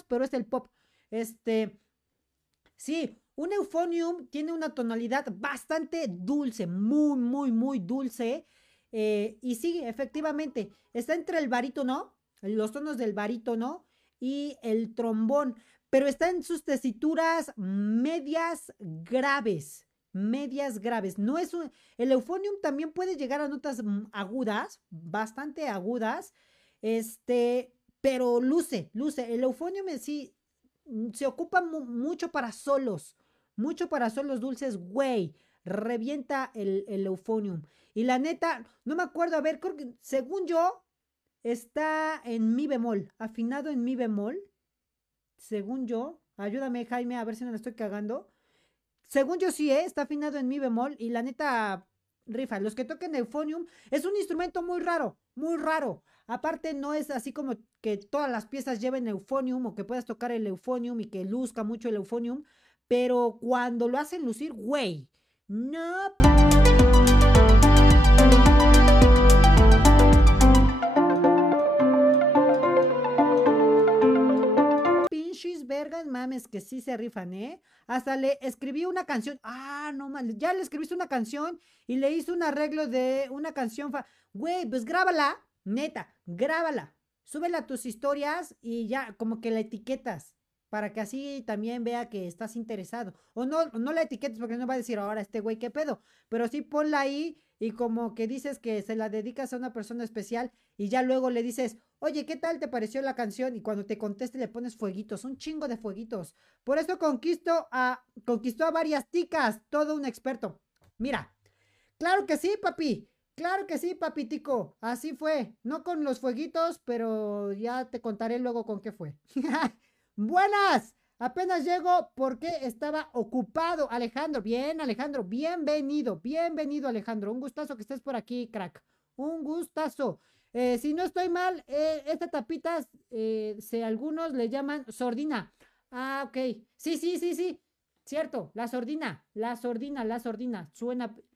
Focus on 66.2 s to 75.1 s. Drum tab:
HH |xxxxxxxxxxxxxxxx|xxxxxxxxxxxxxxxx|----------------|----------------|
BD |o---o---o---o---|o---o---o---o---|----------------|----------------|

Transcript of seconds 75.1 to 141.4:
pinches vergas, mames, que sí se rifan, ¿eh? Hasta le escribí una canción. Ah, no mames, ya le escribiste una canción y le hice un arreglo de una canción. Güey, pues grábala, neta, grábala. Súbela a tus historias y ya, como que la etiquetas. Para que así también vea que estás interesado. O no, no la etiquetes porque no va a decir ahora este güey qué pedo. Pero sí ponla ahí y como que dices que se la dedicas a una persona especial y ya luego le dices, oye, ¿qué tal te pareció la canción? Y cuando te conteste le pones fueguitos, un chingo de fueguitos. Por eso conquisto a, conquistó a varias ticas, todo un experto. Mira, claro que sí, papi. Claro que sí, papitico. Así fue. No con los fueguitos, pero ya te contaré luego con qué fue. Buenas. Apenas llego porque estaba ocupado. Alejandro, bien, Alejandro, bienvenido, bienvenido, Alejandro. Un gustazo que estés por aquí, crack. Un gustazo. Eh, si no estoy mal, eh, esta tapita, eh, si algunos le llaman sordina. Ah, ok. Sí, sí, sí, sí. Cierto, la sordina, la sordina, la sordina. Suena.